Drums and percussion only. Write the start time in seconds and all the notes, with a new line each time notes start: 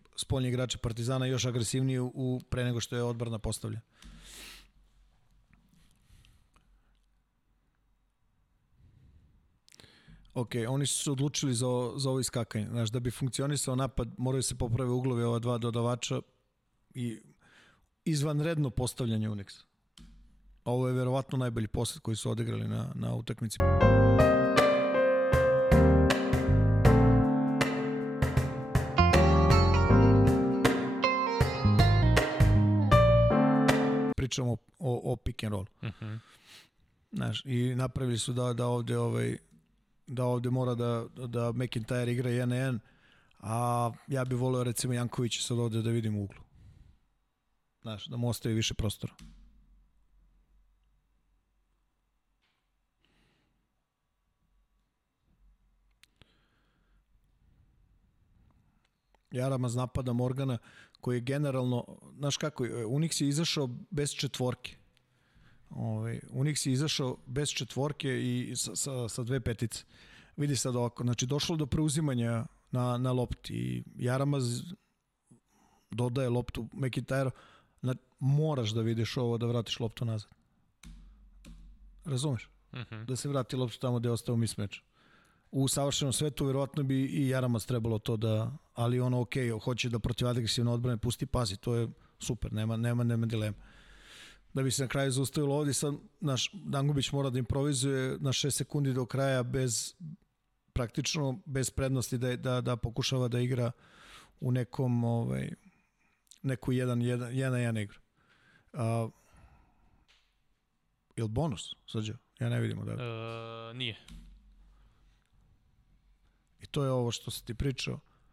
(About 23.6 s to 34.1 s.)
23.82 cajon slap
24.20 cajon bass
24.44 cajon slap
24.57 cajon slap
24.97 cajon slap
25.33 cajon bass
25.58 cajon slap
25.72 cajon bass
25.95 cajon slap
26.10 cajon slap
26.33 cajon bass
26.48 cajon slap
26.85 cajon bass
27.24 cajon slap
27.47 cajon slap
27.61 cajon slap
28.01 cajon slap
28.22 cajon bass
28.37 cajon bass
28.61 cajon slap
28.75 cajon bass
28.98 cajon slap
29.13 cajon slap
29.50 cajon bass
29.89 cajon slap
30.27 cajon bass
30.51 cajon slap
30.65 cajon slap
31.04 cajon slap
31.41 cajon bass
31.79 cajon bass
32.02 cajon slap
32.17 cajon slap
32.40 cajon bass
32.92 cajon bass
33.31 cajon slap
33.54 cajon slap
33.68 cajon slap
34.08 cajon slap